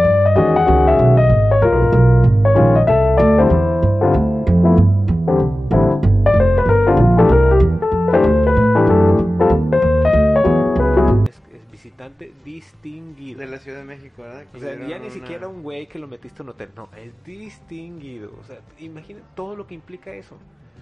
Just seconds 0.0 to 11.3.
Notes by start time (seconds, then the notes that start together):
Already playing: D5
0.04 G2
0.25 D#5
0.35 E2 D#3 G#3 C#4 F#4 G#4 D#5
0.56 F#5
0.66 C#2 D#3 G#3 C#4 F#4
0.87 E5
0.99 B1
1.17 D#5
1.30 G#1
1.51 C#5
1.62 C#2 F4 A#4
1.72 B1
1.82 G#1
1.92 B1
2.24 G#1
2.45 C#5
2.55 A#1 D#3 G#3 C#4 F4
2.75 D#5
2.87 C2 A4 E5
3.17 D2 D5
3.38 D3 G3 C4 E4 C5
3.50 E2
3.83 G2
4.01 D3 G3 C4 F4
4.14 D2
4.47 F2
4.63 F3 A3 B3 E4
4.77 G2
5.08 E2
5.27 D3 G3 C4 G4
5.40 C2
5.71 A1 D3 G3 C4 E4
5.91 muted upright bass stroke
6.03 G1
6.26 D5
6.34 F1
6.40 C5
6.58 B4
6.66 G1 A#4
6.86 D3 G3 C4 D4 F4
6.97 A#1 F4
7.17 E3 A3 D4 G4 A4
7.29 C2 A#4
7.51 G4
7.60 E2
7.80 A4, muted upright bass stroke
7.92 F2
8.08 B4
8.13 E3 A3 D4 G4 C5
8.24 D2
8.47 B4
8.56 A2
8.75 E3 A3 D4 G4
8.87 F#2 A4
9.19 F2
9.39 G3 C4 F4 A4
9.50 D#2
9.72 C5
9.82 D#2
10.05 D#5
10.13 D2
10.36 C#5
10.44 E2 F#3 B3 E4 G#4
10.65 muted upright bass stroke
10.76 C#2 B4
10.97 F#3 B3 E4 G#4
11.08 G#1